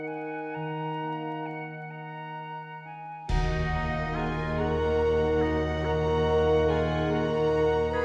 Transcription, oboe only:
0.00 2.93 F#5 soft
3.31 4.16 D#4 medium
4.15 4.61 F4 medium
4.59 5.43 F#4 medium
5.41 5.87 D#4 medium
5.85 6.71 F#4 medium
6.70 7.11 F4 medium
7.11 7.91 F#4 medium
7.93 8.04 G#4 medium

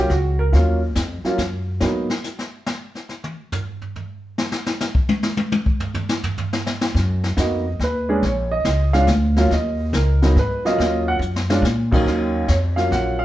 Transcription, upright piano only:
0.00 0.10 G4 medium
0.12 0.39 F#4 medium
0.39 0.48 A#4 medium
0.52 0.79 F#3 medium
0.52 0.79 A#3 medium
0.52 0.79 C#4 medium
0.52 0.79 F4 medium
1.25 1.37 F#3 medium
1.25 1.38 A#3 medium
1.25 1.38 C#4 medium
1.25 1.38 F4 medium
1.81 2.07 F#3 medium
1.81 2.07 A#3 medium
1.81 2.07 B3 medium
1.81 2.08 D#4 medium
7.37 7.63 A#3 medium
7.37 7.63 B3 soft
7.37 7.63 D#4 soft
7.37 7.63 F#4 medium
7.37 7.78 D#5 medium
7.84 8.21 B4 medium
8.09 8.21 G#3 medium
8.09 8.21 C#4 medium
8.09 8.21 D4 medium
8.09 8.22 G#4 medium
8.25 8.52 C#5 medium
8.51 8.91 D#5 loud
8.93 9.06 G#3 medium
8.93 9.06 C#4 medium
8.93 9.07 D4 medium
8.93 9.06 F4 medium
8.93 9.07 F5 loud
9.37 9.49 F#3 medium
9.37 9.49 A#3 medium
9.37 9.49 C#4 medium
9.37 9.50 F4 medium
9.52 9.91 D#5 medium
9.95 10.33 A#4 medium
10.22 10.34 F#3 medium
10.22 10.35 A#3 medium
10.22 10.35 B3 medium
10.22 10.35 D#4 medium
10.39 10.65 B4 medium
10.65 11.18 F#3 medium
10.65 11.18 A#3 medium
10.65 11.19 C#4 medium
10.65 11.19 F4 medium
10.65 11.05 D#5 loud
11.08 11.16 F#5 loud
11.50 11.62 G#3 medium
11.50 11.62 C#4 medium
11.50 11.63 D4 medium
11.50 11.62 F4 medium
11.92 12.45 D#2 medium
11.92 12.46 F#3 medium
11.92 12.46 A#3 medium
11.92 12.46 C#4 medium
11.92 12.46 D#4 loud
12.48 12.54 C#5 medium
12.76 13.25 F#3 medium
12.76 13.25 A#3 medium
12.76 13.25 C#4 medium
12.76 13.25 F4 medium
12.76 12.90 F5 medium
12.92 13.18 F#5 medium
13.19 13.25 F5 loud

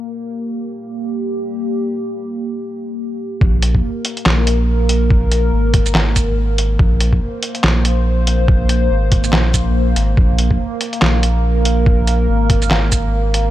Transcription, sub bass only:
3.41 3.82 A#1 loud
4.26 5.51 A#1 loud
5.53 5.93 G#1 loud
5.95 6.78 G#1 loud
6.79 7.20 A#1 loud
7.63 8.89 A#1 loud
8.90 9.31 G#1 medium
9.33 9.95 A#1 loud
9.96 10.16 G#1 loud
10.17 10.58 A#1 loud
11.02 12.27 A#1 loud
12.29 12.69 G#1 loud
12.71 13.51 G#1 medium

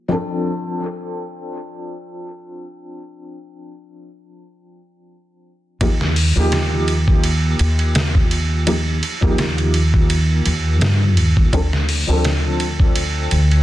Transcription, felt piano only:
0.08 5.77 F3 medium
0.08 5.77 C4 medium
0.08 5.78 D4 medium
0.08 5.78 A4 medium
5.81 5.93 F3 medium
5.81 5.93 A#3 medium
5.81 5.94 D#4 medium
5.81 5.94 G4 medium
6.36 8.63 F3 medium
6.36 8.63 A#3 medium
6.36 8.64 D#4 medium
6.36 8.64 G4 loud
8.67 8.79 F3 medium
8.67 8.79 A#3 medium
8.67 8.79 D#4 medium
8.67 8.80 G4 medium
9.21 11.48 F3 medium
9.21 11.49 A#3 medium
9.21 11.49 D#4 medium
9.21 11.50 G4 medium
11.53 11.65 F3 medium
11.53 11.65 C4 medium
11.53 11.65 D4 medium
11.53 11.66 A4 medium
12.07 13.63 F3 loud
12.07 13.63 C4 medium
12.07 13.63 D4 medium
12.07 13.63 A4 loud

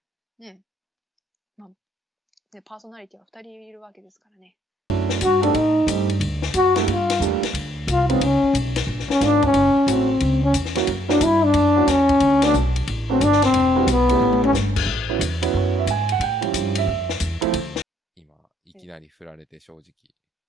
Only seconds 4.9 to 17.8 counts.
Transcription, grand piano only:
4.90 5.18 F#3 medium
4.90 5.18 A3 medium
4.90 5.18 C#4 medium
4.90 5.18 D4 medium
4.90 5.18 E4 medium
5.42 5.53 G3 medium
5.42 5.53 A3 medium
5.42 5.53 C4 medium
5.42 5.53 D#4 medium
5.42 5.53 A4 medium
5.87 6.07 G3 medium
5.87 6.07 A3 medium
5.87 6.07 C4 medium
5.87 6.07 D#4 medium
5.87 6.07 G4 medium
6.76 6.86 G3 medium
6.76 6.87 A3 medium
6.76 6.86 A#3 medium
6.76 6.87 D4 medium
6.76 6.87 E4 medium
7.20 7.40 G3 medium
7.20 7.40 A3 medium
7.20 7.41 A#3 medium
7.20 7.41 D4 medium
7.20 7.41 F4 medium
8.09 8.20 G#3 medium
8.09 8.20 B3 medium
8.09 8.20 C#4 medium
8.09 8.20 D#4 medium
8.09 8.20 F4 medium
9.20 9.54 G#3 medium
9.20 9.54 B3 soft
9.20 9.54 C#4 soft
9.20 9.54 D#4 soft
9.20 9.55 F4 medium
9.87 10.07 F#3 medium
9.87 10.07 A3 medium
9.87 10.07 C#4 medium
9.87 10.07 E4 medium
9.87 10.07 F#4 medium
10.75 10.86 F#3 medium
10.75 10.87 A#3 medium
10.75 10.87 C#4 medium
10.75 10.87 E4 medium
10.75 10.87 F#4 medium
11.09 11.20 F#3 medium
11.09 11.20 A#3 medium
11.09 11.20 C#4 medium
11.09 11.20 E4 medium
11.09 11.20 F#4 medium
11.76 11.86 F#3 medium
11.76 11.87 A#3 medium
11.76 11.87 C#4 medium
11.76 11.87 E4 medium
11.76 11.87 F#4 medium
12.42 12.53 A3 medium
12.42 12.53 B3 medium
12.42 12.54 C#4 medium
12.42 12.54 D4 medium
12.42 12.54 F#4 medium
13.09 13.20 A3 medium
13.09 13.20 B3 medium
13.09 13.20 C#4 medium
13.09 13.20 D4 medium
13.09 13.21 F#4 medium
13.75 13.86 G3 medium
13.75 13.86 B3 medium
13.75 13.87 D4 medium
13.75 13.87 E4 medium
13.75 13.87 F#4 medium
14.09 14.52 A3 medium
14.09 14.52 B3 medium
14.09 14.52 C#4 medium
14.09 14.52 E4 medium
14.09 14.52 G4 medium
15.09 15.20 F#3 medium
15.09 15.20 B3 medium
15.09 15.20 C#4 medium
15.09 15.20 E4 medium
15.42 15.85 F#3 medium
15.42 15.85 B3 medium
15.42 15.85 C#4 medium
15.42 15.85 E4 medium
15.57 15.77 C#5 medium
15.79 15.89 E5 medium
15.91 16.10 G#5 medium
16.12 16.22 F#5 medium
16.23 16.73 G5 medium
16.41 16.84 F3 medium
16.41 16.85 G3 soft
16.41 16.85 C#4 soft
16.41 16.85 E4 medium
16.78 17.08 E5 medium
17.41 17.52 F3 medium
17.41 17.52 A3 medium
17.41 17.52 C4 medium
17.41 17.53 E4 medium

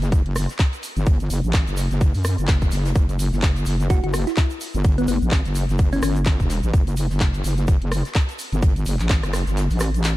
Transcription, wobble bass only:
0.00 0.24 F#1 medium
0.26 0.47 F#1 medium
0.97 1.29 G1 medium
1.30 1.42 F#1 medium
1.44 1.65 A1 medium
1.68 1.89 F#1 medium
1.91 2.13 F#1 medium
2.15 2.36 F#2 medium
2.38 2.70 F#1 medium
2.72 2.94 F#1 loud
2.96 3.31 F#1 medium
3.33 3.65 F#1 loud
3.66 4.02 F#1 loud
4.04 4.25 F#1 medium
4.75 5.07 G1 loud
5.08 5.20 F#1 loud
5.22 5.43 A1 loud
5.45 5.67 F#1 medium
5.69 6.01 F#1 loud
6.03 6.38 G1 medium
6.40 6.61 E1 medium
6.63 6.72 A1 loud
6.74 7.09 F#1 medium
7.11 7.43 F#1 medium
7.44 7.79 F#1 loud
7.82 8.03 F#1 medium
8.52 8.85 G1 loud
8.86 8.98 F#1 medium
9.00 9.21 A1 medium
9.23 9.45 F#1 medium
9.47 9.68 G1 loud
9.71 10.16 A1 loud

